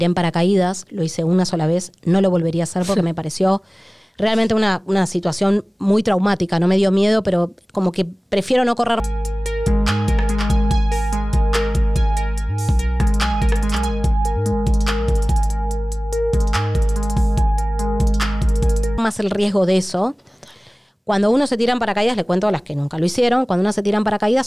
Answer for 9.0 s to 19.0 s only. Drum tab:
HH |x-----x-----x-----x-----x-----x-----x-----x-----|x-----o-----x-----x-----x-----x-----x-----x-----|x-----o-----x-----x-x-x-x-----x-x-x-x-x-x-x-----|x-----x-----x-----x-x-x-x-----x-x-x-x-x-x-x-----|
CP |------------------------x--------------x--------|------------------------x-----------------------|------------------------x--------------x--------|------------------------x-----------------------|
SD |---------------------------------r--------------|------------------------------------------------|------------------r--------------r--------------|------------------------------------------------|
BD |------------------o-----------o-----------o-----|o-----------------o-----------o-----o-----------|---------o--------o-----------o-----------------|o-----------------o-----------o-----o-----------|

HH |x-----x-----x-----x-x-x-x-----x-x-x-x-x-x-o-----|x-----x-----x-----x-x-x-x-----x-x-x-x-x-x-x-----|
CP |------------------------x-----------------------|------------------------x-----------------------|
SD |------------------------------------------------|------------------------------------------------|
BD |------------------o-----------o-----------o-----|o-----------------o-----------o-----o-----------|